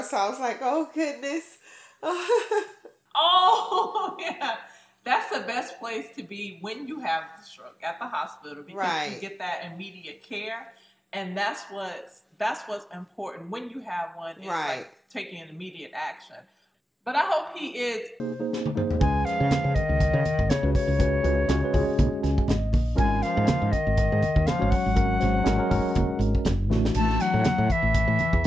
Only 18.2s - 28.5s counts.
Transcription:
Already playing: bass clarinet C3, tine electric piano A#3 D#4 G#4 C5, flute C5
18.40 tine electric piano A#3 D#4 G#4 C5
18.53 snare
18.66 high tom
18.75 tine electric piano A#3 D#4 G#4 C5, mid tom
18.91 floor tom
18.99 fretless electric bass C#2, tine electric piano G#3 C#4 G#4 B4, bass clarinet G#3, flute G#5, kick, closed hi-hat
19.25 bass clarinet F3, flute F5, snare, closed hi-hat
19.40 fretless electric bass C#3
19.51 snare, closed hi-hat, muted conga, high conga
19.64 fretless electric bass C#3
19.74 bass clarinet D#3, flute D#5, muted fretless electric bass stroke, kick, closed hi-hat
19.89 fretless electric bass C#2
20.00 kick, closed hi-hat, muted conga
20.13 fretless electric bass C#3
20.25 muted fretless electric bass stroke, closed hi-hat, muted conga, high conga
20.39 fretless electric bass G#1, kick
20.49 bass clarinet C#3, flute C#5, muted fretless electric bass stroke, snare, closed hi-hat, high conga
20.62 fretless electric bass C#2, tine electric piano G#3 C#4 F#4 B4
20.73 bass clarinet C#3, flute C#5, kick, open hi-hat
20.87 fretless electric bass C#2
20.99 tine electric piano G#3 C#4 F#4 B4, kick, closed hi-hat
21.23 fretless electric bass C#2, tine electric piano G#3 C#4 F#4 B4, closed hi-hat
21.48 fretless electric bass C#2, tine electric piano G#3 C#4 F#4 C#5, snare, closed hi-hat
21.62 tine electric piano G#3 C#4 F#4 B4
21.73 fretless electric bass C#2, tine electric piano G#3 C#4 F#4 G#4, kick, open hi-hat, low conga
21.88 muted fretless electric bass stroke
21.99 fretless electric bass B1, kick, closed hi-hat, muted conga, high conga
22.13 muted fretless electric bass stroke
22.23 fretless electric bass C#2, tine electric piano G#5, snare, closed hi-hat, muted conga
22.38 kick
22.48 fretless electric bass G#1, tine electric piano D#5, snare, closed hi-hat, high conga, low conga
22.73 fretless electric bass A#1, kick, open hi-hat, high conga
22.95 fretless electric bass G#1, tine electric piano G#3 C#4 F4 A#4, flute G#5, kick, closed hi-hat
23.00 bass clarinet G#3
23.22 bass clarinet F3, flute F5, snare, closed hi-hat
23.37 fretless electric bass G#2
23.47 snare, closed hi-hat, muted conga, high conga
23.62 fretless electric bass G#2
23.71 bass clarinet D#3, flute D#5, kick, closed hi-hat
23.87 fretless electric bass G#1
23.97 kick, closed hi-hat, muted conga
24.12 fretless electric bass G#2
24.23 muted fretless electric bass stroke, closed hi-hat, muted conga, high conga
24.36 fretless electric bass D#2, kick
24.46 bass clarinet F3, flute F5, muted fretless electric bass stroke, snare, closed hi-hat, high conga
24.59 fretless electric bass G#1, tine electric piano G#3 C#4 F#4 C#5
24.70 flute F#5, kick, open hi-hat
24.74 bass clarinet F#3
24.86 fretless electric bass G#1
24.94 tine electric piano G#3 C#4 F#4 A#4, kick, closed hi-hat
25.19 fretless electric bass G#1, tine electric piano G#3 C#4 F#4 C5, snare, closed hi-hat
25.44 fretless electric bass G#1, tine electric piano G#3 C#4 F#4 A#4, snare, closed hi-hat, muted conga
25.57 tine electric piano G#3 C#4 F#4 A#4
25.69 fretless electric bass G#1, tine electric piano G#3 C#4 F#4 A#4, kick, open hi-hat, low conga
25.84 muted fretless electric bass stroke
25.95 fretless electric bass F#1, kick, closed hi-hat, muted conga, high conga
26.09 muted fretless electric bass stroke
26.19 fretless electric bass G#1, closed hi-hat, muted conga
26.35 kick
26.45 fretless electric bass F#1, snare, closed hi-hat, high conga, low conga
26.70 fretless electric bass A1, tine electric piano E3 A3 D4 F#4, snare, high conga
26.85 snare
26.95 fretless electric bass A1, bass clarinet A3, flute A5, closed hi-hat, crash, muted conga
27.10 snare
27.20 bass clarinet F#3, flute F#5, snare, closed hi-hat
27.34 fretless electric bass A2
27.44 snare, closed hi-hat, muted conga, high conga
27.58 fretless electric bass A2
27.70 bass clarinet E3, flute E5, muted fretless electric bass stroke, kick, closed hi-hat
27.82 fretless electric bass A1
27.94 kick, closed hi-hat, muted conga
28.08 fretless electric bass A2
28.19 muted fretless electric bass stroke, closed hi-hat, muted conga, high conga
28.33 fretless electric bass E2, kick
28.43 muted fretless electric bass stroke

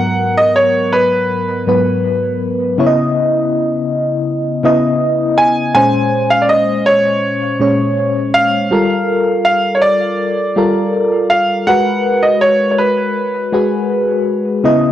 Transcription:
Already playing: fm electric piano G#2 F#3 B3 A#4, grand piano F#5
0.37 grand piano D#5
0.56 grand piano C#5
0.93 grand piano B4
1.67 fm electric piano G#2 F#3 B3 B4
2.78 fm electric piano C#3 B3 E4 C#5
2.87 fm electric piano D#5
4.63 fm electric piano C#3 B3 E4 D#5
5.38 grand piano G#5
5.75 fm electric piano A#2 G#3 C#4 C5, grand piano G#5
6.30 grand piano F5
6.42 grand piano D5
6.49 grand piano D#5
6.86 grand piano C#5
7.60 fm electric piano A#2 G#3 C#4 C#5
8.34 grand piano F5
8.71 fm electric piano G3 F4 A4 A#4
9.45 grand piano F5
9.75 grand piano C#5
9.82 grand piano D5
10.56 fm electric piano G3 F4 A4 A#4
11.30 grand piano F5
11.67 fm electric piano G#3 F#4 A#4 B4, grand piano F#5
12.23 grand piano D#5
12.41 grand piano C#5
12.71 grand piano C#5
12.78 grand piano B4
13.52 fm electric piano G#3 F#4 G#4 B4
14.63 fm electric piano C#3 B3 E4 D#5

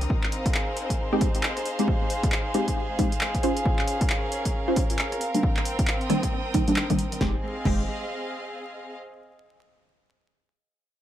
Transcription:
Already playing: string section C4 A#4 D#6
0.01 closed hi-hat
0.10 string section D#4, kick
0.23 string section F5, clap
0.32 open hi-hat
0.37 string section G#4 C5
0.46 kick, closed hi-hat
0.55 clap
0.77 open hi-hat
0.90 kick, closed hi-hat
1.12 synth stab G#3 C4 D#4 G4
1.21 kick, open hi-hat
1.35 closed hi-hat
1.43 clap
1.57 cross-stick, closed hi-hat
1.65 open hi-hat
1.79 synth stab G#3 C4 D#4 G4, closed hi-hat
1.88 kick
2.10 open hi-hat
2.23 kick, closed hi-hat
2.32 clap
2.54 synth stab G#3 C4 D#4 G4, open hi-hat
2.68 kick, closed hi-hat
2.99 synth stab G#3 C4 D#4 G4, kick, open hi-hat
3.12 closed hi-hat
3.21 clap
3.35 kick, closed hi-hat
3.43 synth stab C#4 F4 G#4 C5, open hi-hat
3.57 closed hi-hat
3.65 string section C#4, kick
3.79 clap
3.88 open hi-hat
3.97 string section A#4
4.01 kick, closed hi-hat
4.10 clap
4.32 open hi-hat
4.45 kick, closed hi-hat
4.68 synth stab C#4 F4 G#4 C5
4.76 kick, open hi-hat
4.90 closed hi-hat
4.99 clap
5.12 cross-stick, closed hi-hat
5.21 string section C4, open hi-hat
5.34 synth stab D#3 G3 A#3 D4, closed hi-hat
5.41 string section G5, kick
5.57 clap
5.65 open hi-hat
5.79 kick, closed hi-hat
5.88 clap
6.01 closed hi-hat
6.06 synth stab D#3 G3 A#3 D4, string section D#6, cross-stick, open hi-hat
6.23 kick, cross-stick, closed hi-hat
6.54 synth stab D#3 G3 A#3 D#4, kick, open hi-hat
6.68 synth stab D#3 G3 A#3 D4, closed hi-hat
6.76 clap
6.90 synth stab D#3 G3 A#3 D4, kick, closed hi-hat
6.99 open hi-hat
7.12 closed hi-hat
7.21 808-style bass F1, synth stab G#3 C4 D#4 G4, string section C4, kick, snare
7.29 string section G#4
7.37 string section D#5
7.42 string section F5
7.65 808-style bass F1, synth stab G#3 C4 D#4 G4, kick, crash

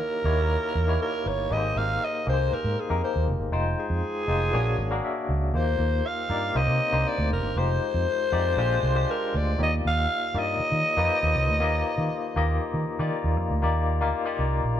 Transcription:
Already playing: tine electric piano A#3 D#4 E4 G4 C#5, alto saxophone A#4
0.24 fingered electric bass D#2, tine electric piano A#3 D#4 E4 G4 C#5
0.75 fingered electric bass E2
0.87 tine electric piano A#3 D#4 E4 G4 C#5
1.02 alto saxophone A#4
1.26 fingered electric bass G1, alto saxophone C#5
1.50 fingered electric bass G#1, tine electric piano A#3 D#4 G4 G#4 B4, alto saxophone D#5
1.57 tine electric piano C5
1.76 fingered electric bass G#1, alto saxophone F5
2.04 alto saxophone D#5
2.26 fingered electric bass C2, tine electric piano A#3 D#4 G4 G#4 A#4, alto saxophone C5
2.34 tine electric piano C5
2.53 alto saxophone A#4, muted fingered electric bass stroke
2.64 fingered electric bass G#2
2.80 alto saxophone G#4
2.89 fingered electric bass F2, tine electric piano A#3 D#4 G4 G#4 A#4
3.04 alto saxophone C5
3.16 fingered electric bass D#2
3.28 fingered electric bass F1
3.40 fingered electric bass G1
3.52 fingered electric bass F1, tine electric piano G#3 D#4 F4 C5 G5
3.79 alto saxophone G#4
3.90 fingered electric bass F2
4.28 fingered electric bass F1, tine electric piano G#3 D#4 F4 G4 C5
4.53 fingered electric bass A#1, tine electric piano A#3 D4 F#4 G#4 C#5
4.78 fingered electric bass G#1, tine electric piano G#5
4.91 tine electric piano A#3 D4 F#4 G#4 A#4
5.04 tine electric piano E5
5.29 fingered electric bass C#2
5.54 fingered electric bass D#2, tine electric piano A#3 D#4 F4 G4 C5, alto saxophone C5
5.79 fingered electric bass D#2
6.07 alto saxophone F5
6.29 fingered electric bass G2, tine electric piano A#3 D#4 F4 G4 D5
6.55 fingered electric bass C2, tine electric piano A#3 C4 D#4 G4 C5, alto saxophone D#5
6.68 fingered electric bass C3
6.92 fingered electric bass C2, tine electric piano A#3 D4 D#4 G4 C5
7.08 alto saxophone D5
7.18 fingered electric bass D2
7.31 fingered electric bass F1, alto saxophone A#4
7.43 fingered electric bass G1
7.56 fingered electric bass F1, tine electric piano G#3 D#4 F4 G4 C5, alto saxophone C5
7.94 fingered electric bass F2
8.32 fingered electric bass F2, tine electric piano G#3 D#4 F4 G4 D5
8.57 fingered electric bass A#1, tine electric piano G#3 D4 F4 G4 C5
8.83 fingered electric bass C2
8.95 tine electric piano G#3 D4 F4 G4 C5
9.11 alto saxophone A#4
9.34 fingered electric bass D2, alto saxophone D5
9.58 fingered electric bass D#2, tine electric piano A#3 D#4 F4 G4 C#5
9.63 tine electric piano D5, alto saxophone D#5
9.85 fingered electric bass D#2, alto saxophone F5
10.34 fingered electric bass G2, tine electric piano A#3 D#4 F4 G4 D5
10.39 alto saxophone D#5, tine electric piano D#5
10.60 muted fingered electric bass stroke
10.72 fingered electric bass D#3
10.97 fingered electric bass F2, tine electric piano A#3 D#4 F4 G4 B4
11.05 tine electric piano C5
11.23 fingered electric bass D#2
11.35 fingered electric bass C2
11.47 fingered electric bass D2
11.60 fingered electric bass D#2, tine electric piano A#3 D#4 F4 G4 D#5
11.98 fingered electric bass D#3
12.36 fingered electric bass D#2, tine electric piano A#3 D#4 F4 G4 D#5
12.74 fingered electric bass D#3
12.99 fingered electric bass D#3, tine electric piano A#3 D#4 F4 G4 D5
13.24 fingered electric bass D#2
13.37 fingered electric bass F2
13.50 fingered electric bass D2
13.62 fingered electric bass D#2, tine electric piano A#3 D#4 F4 G4 D5
14.01 fingered electric bass D2, tine electric piano A#3 D#4 F4 G4 F5
14.25 tine electric piano A#3 D#4 F4 G4 D5
14.39 fingered electric bass C2
14.64 fingered electric bass A#1

